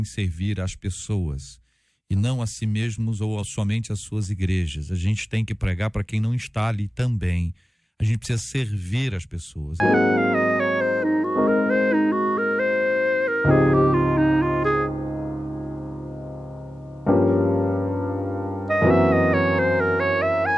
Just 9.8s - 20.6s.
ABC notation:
X:1
M:4/4
L:1/16
Q:"Swing" 1/4=67
K:Ab
V:1 name="Clarinet"
_g f e d c E _G B c E G B c3 B | A G F E F A z8 z2 | z6 z e _f e d c B d f a |]
V:2 name="Grand piano"
[A,,_G,B,CA]6 [A,CEB]8- [A,CEB]2 | [D,,A,,F,CEG]16 | [G,,F,B,DG]8 [_G,,_F,B,C_G]8 |]